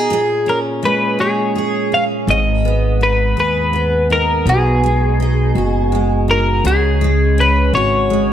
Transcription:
Already playing: D#4 G#4
0.10 A#2 G#4
0.46 C#4 A#4
0.83 G#3 B4
1.19 C#4 G#4 C#5
1.55 G#4
1.92 C#4 F5
2.27 G#1 G#2 D#5
2.65 B3
3.01 D#4 B4
3.37 D#2 G#4 B4
3.73 B3
4.10 D#4 A#4
4.46 B1 B2 G#4
4.83 G#3
5.20 D#4
5.55 F#1 F#4
5.92 G#3
6.28 D#4 A#4
6.64 C#2 C#3 G#4
7.01 G#3
7.38 C#4 B4
7.73 G#1 F#4 C#5
8.10 G#3

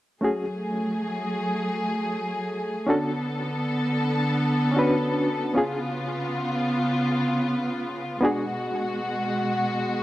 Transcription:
0.21 F#3 A3 C#4 F#4 G#4
2.87 D3 B3 C#4 D4 F#4 A4
4.71 C#4 D4
4.76 F#4 B4
5.54 C#3 B3 C#4 F4 G#4
8.21 B2 G#3 B3 D4 F#4 G#4

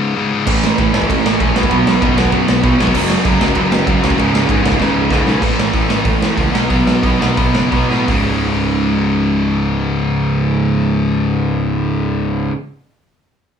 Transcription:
Already playing: C#2 G#2 C#3
0.16 C#2 G#2 C#3
0.32 C#2 G#2 C#3
0.47 A1 A2 E3 A3, kick, crash
0.64 snare
0.78 A1 A2 E3 A3, kick, ride
0.93 A1 A2 E3 A3, snare
1.02 kick
1.08 A1 A2 E3 A3, kick, ride
1.25 A1, snare
1.40 A#1 A2 E3 A3, kick, ride
1.55 B1 B2 F#3 B3, snare
1.63 kick
1.71 B1 B2 F#3 B3, kick, ride
1.85 B1, snare
2.01 F#1 B2 F#3 B3, kick, ride
2.16 B1 B2 F#3 B3, snare
2.25 kick
2.32 F#2 B2 F#3 B3, kick, ride
2.48 B1, snare
2.63 B1 B2 F#3 B3, kick, ride
2.79 B1 B2 F#3 B3, snare
2.87 kick
2.94 F#1 F#2 C#3 F#3, kick, crash
3.10 snare
3.25 F#1 F#2 C#3 F#3, kick, ride
3.40 F#1 F#2 C#3 F#3, snare
3.48 kick
3.55 F#1 F#2 C#3 F#3, kick, ride
3.71 F#1, snare
3.87 F#1 F#2 C#3 F#3, kick, ride
4.03 C#2 F#2 C#3 F#3, snare
4.10 kick
4.17 C#1 C#2 G#2 C#3, kick, ride
4.34 C#1, snare
4.48 G#1 C#2 G#2 C#3, kick, ride
4.63 C#1 C#2 G#2 C#3, snare
4.72 kick
4.78 G#1 C#2 G#2 C#3, kick, snare
4.96 C#1
5.11 C#1 C#2 G#2 C#3, kick, snare
5.26 B1 C#2 G#2 C#3, snare
5.41 A1 A2 E3 A3, kick, crash
5.58 A1, snare
5.73 A1 A2 E3 A3, kick, open hi-hat
5.88 A1 A2 E3 A3, snare
6.03 A2 E3 A3, kick, open hi-hat
6.22 A2, snare
6.36 C#2 A2 E3 A3, kick, open hi-hat
6.52 B1 B2 F#3 B3, snare
6.68 B1 B2 F#3 B3, kick, open hi-hat
6.86 B1, snare
7.02 B1 B2 F#3 B3, kick, open hi-hat
7.20 B2 F#3 B3, snare
7.36 B1 B2 F#3 B3, kick, open hi-hat
7.55 F#1, snare
7.71 B1 B2 F#3 B3, kick, open hi-hat
7.88 A2 B2 F#3 B3, snare
8.06 C#1 C#2 G#2, kick, open hi-hat
8.10 C#3

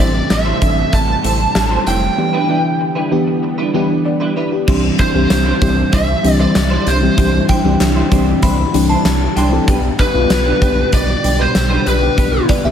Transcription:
Already playing: C3 G3 A3 G4
0.00 A1 E3 A3 C4 D4 G4 C5 D5
0.14 muted clean electric guitar stroke
0.30 A1 E5, muted clean electric guitar stroke, snare, closed hi-hat
0.45 A3 E4 G4 C5
0.61 A1 E3 A3 C4 D4, muted clean electric guitar stroke, kick, closed hi-hat
0.77 muted clean electric guitar stroke
0.92 A1 A5, muted clean electric guitar stroke, kick, closed hi-hat
1.08 muted clean electric guitar stroke
1.23 A1 A3 E4 G4 C5, closed hi-hat
1.39 muted clean electric guitar stroke
1.55 A1, muted clean electric guitar stroke, snare, closed hi-hat
1.71 A3 E4 G4 C5
1.86 F1 A3 E4 G4 C5 G5, closed hi-hat
2.02 muted clean electric guitar stroke
2.17 D3 E3 B3 D4 G4, muted clean electric guitar stroke
2.33 G3 D4 E4 B4
2.49 E3 G3 B3 D4 E4 B4
2.64 muted clean electric guitar stroke
2.80 muted clean electric guitar stroke
2.95 G3 D4 E4 B4
3.11 E3 B3 D4 G4, muted clean electric guitar stroke
3.27 muted clean electric guitar stroke
3.43 muted clean electric guitar stroke
3.58 G3 D4 E4 B4
3.73 E3 G3 B3 D4 E4 G4 B4
3.89 muted clean electric guitar stroke
4.05 D5, muted clean electric guitar stroke
4.20 G3 D4 E4 B4
4.36 G3 D4 E4 B4
4.52 G4, muted clean electric guitar stroke
4.67 C2 D3 E3 G3 C4 D4 E4 G4 C5, kick, crash
4.83 muted clean electric guitar stroke
4.98 G3 D4 E4 C5, kick, closed hi-hat
5.14 C2 E3 G3 C4 D4 E4 G4 C5
5.30 C2, muted clean electric guitar stroke, snare, closed hi-hat, tambourine
5.45 G3 D4 E4 C5
5.61 C2 E3 G3 C4 D4 E4 G4 C5, kick, closed hi-hat
5.77 muted clean electric guitar stroke
5.92 C2 G3 D4 E4 C5 E5, kick, closed hi-hat
6.08 muted clean electric guitar stroke
6.23 C2 E3 G3 C4 D4 G4, muted clean electric guitar stroke, closed hi-hat
6.39 G3 D4 E4 C5 D5
6.55 C2, snare, closed hi-hat, tambourine
6.70 G3 D4 E4 C5
6.86 C2 G3 D4 E4 C5, closed hi-hat
7.02 E3 G3 C4 D4 G4, muted clean electric guitar stroke
7.17 C2 E3 G3 C4 D4 E4 G4 C5, kick, closed hi-hat
7.33 muted clean electric guitar stroke
7.48 G3 D4 E4 C5 G5, kick, closed hi-hat
7.64 C2 E3 G3 C4 D4 E4 G4 C5
7.80 C2, muted clean electric guitar stroke, snare, closed hi-hat, tambourine
7.96 G3 D4 E4 C5
8.11 C2 E3 G3 C4 D4 E4 G4 C5, kick, closed hi-hat
8.27 muted clean electric guitar stroke
8.42 C2 G3 D4 E4 C5 B5, kick, closed hi-hat
8.59 muted clean electric guitar stroke
8.73 C2 E3 G3 C4 D4 G4, muted clean electric guitar stroke, closed hi-hat
8.89 G3 D4 E4 C5 A5
9.05 C2, snare, closed hi-hat, tambourine
9.21 muted clean electric guitar stroke
9.36 C2 G3 D4 E4 C5 G5, closed hi-hat
9.52 E3 G3 C4 D4 A4, muted clean electric guitar stroke
9.67 B1 B2 B3 D4 G4 B4, kick, closed hi-hat
9.83 muted clean electric guitar stroke
9.99 B3 D4 G4 B4, kick, closed hi-hat
10.14 B1 B3 D4 F4 G4 B4
10.30 B1, muted clean electric guitar stroke, snare, closed hi-hat, tambourine
10.45 B3 D4 G4 B4
10.61 B1 B3 D4 G4 B4, kick, closed hi-hat
10.77 muted clean electric guitar stroke
10.92 B1 B3 D4 G4 B4 D5, kick, closed hi-hat
11.08 muted clean electric guitar stroke
11.23 B1 B2 D4 G4, muted clean electric guitar stroke, closed hi-hat
11.39 B3 D4 G4 B4 C5
11.55 B1, muted clean electric guitar stroke, snare, closed hi-hat, tambourine
11.70 B3 D4 G4 B4
11.86 B1 B3 D4 G4 B4, closed hi-hat
12.02 B3 D4 G4, muted clean electric guitar stroke
12.17 B1 B3 D4 G4 A4 B4, kick, closed hi-hat
12.33 muted clean electric guitar stroke
12.48 B3 D4 G4 B4 D5, kick, closed hi-hat
12.64 B1 B3 D4 G4 B4 E5

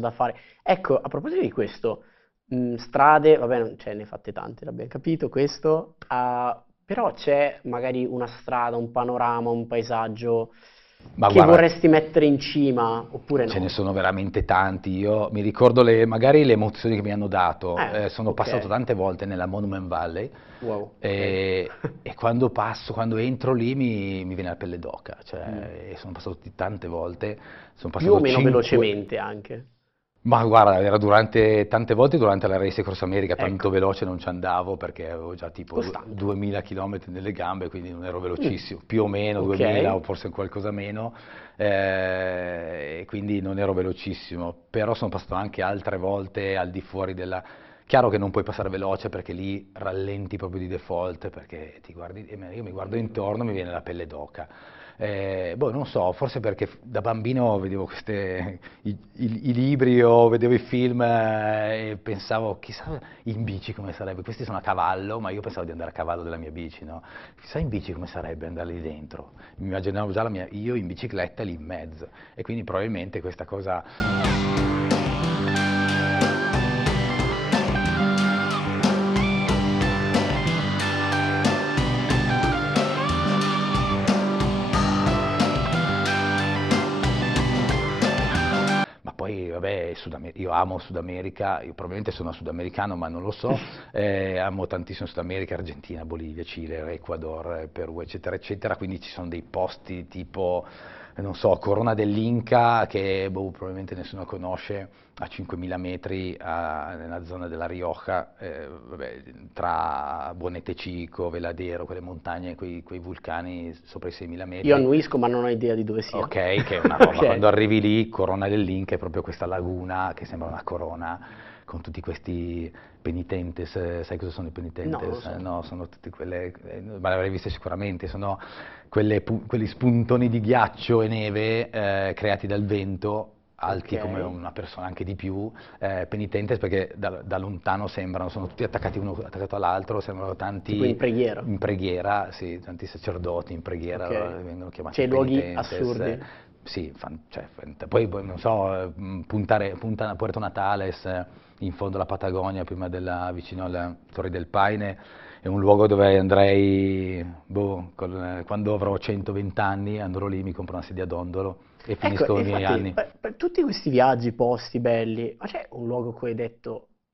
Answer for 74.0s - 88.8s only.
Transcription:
Already playing: G2 D3 G3 B3 D4 G4 D5 F5
74.08 G2
74.23 G2, kick, crash
74.56 D3, kick, ride
74.88 G3, snare, ride
75.06 kick
75.21 E3 B3, ride
75.39 G2
75.48 A5
75.54 G3 G5, ride
75.86 D3, ride
76.20 G3, snare, ride
76.52 B2 B3 A5, kick, ride
76.85 G2 B2 B5, kick, ride
77.10 C6
77.18 D3, kick, ride
77.32 B5
77.50 G3 A5, snare, ride
77.68 kick
77.76 G5
77.83 E2 B3, ride
77.97 G3 F5
78.15 G3, ride
78.48 D3, ride
78.66 G2
78.81 G3, snare, ride
79.15 B3 D6, kick, ride
79.48 G2 B5, kick, ride
79.81 D3 A5, kick, ride
80.13 G3 B5, snare, ride
80.30 kick
80.36 C6
80.46 E3 B3, ride
80.60 G2 B5
80.78 G3 A5, ride
81.12 D3 G5, ride
81.44 G3 A5, snare, ride
81.77 B2 B3 B5, kick, ride
82.09 G2 B2 A5, kick, ride
82.30 G5
82.43 D3, kick, ride
82.52 F5
82.75 G3 E5, snare, ride
82.97 D5
83.08 E2 B3, ride
83.26 G3, snare
83.40 G3, ride
83.73 D3, kick, ride
83.91 G2
84.06 G3, snare, ride
84.39 B3, kick, ride
84.72 G2, kick, crash
85.05 D3 E5, kick, snare, ride
85.38 G3, snare, ride
85.56 kick
85.66 E5
85.71 E3 B3, ride
85.75 F5
85.88 G2
86.03 G3, ride
86.08 G5
86.36 D3, ride
86.40 A5
86.55 B5
86.68 G3 C6, snare, ride
87.02 B2 B3 B5, kick, ride
87.22 A5
87.36 G2 B2, kick, ride
87.40 B5
87.53 snare
87.68 D3 C6, kick, snare, ride
87.88 B5
88.01 G3 A5, snare, ride
88.18 kick, snare
88.32 E2 B3 F#5, ride
88.37 G5
88.51 G3 F5, snare
88.67 G3 G5, ride

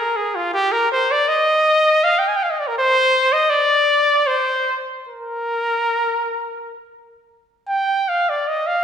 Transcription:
0.00 A#4
0.16 G#4
0.36 F4
0.53 G4
0.72 A#4
0.92 C5
1.11 D5
1.28 D#5
2.04 F5
2.19 G5
2.28 G#5
2.36 G5
2.43 F5
2.51 D#5
2.60 D5
2.68 A#4
2.78 C5
3.33 D#5
3.50 D5
4.27 C5
5.09 A#4
7.68 G5
8.09 F5
8.29 D5
8.48 D#5
8.67 F5

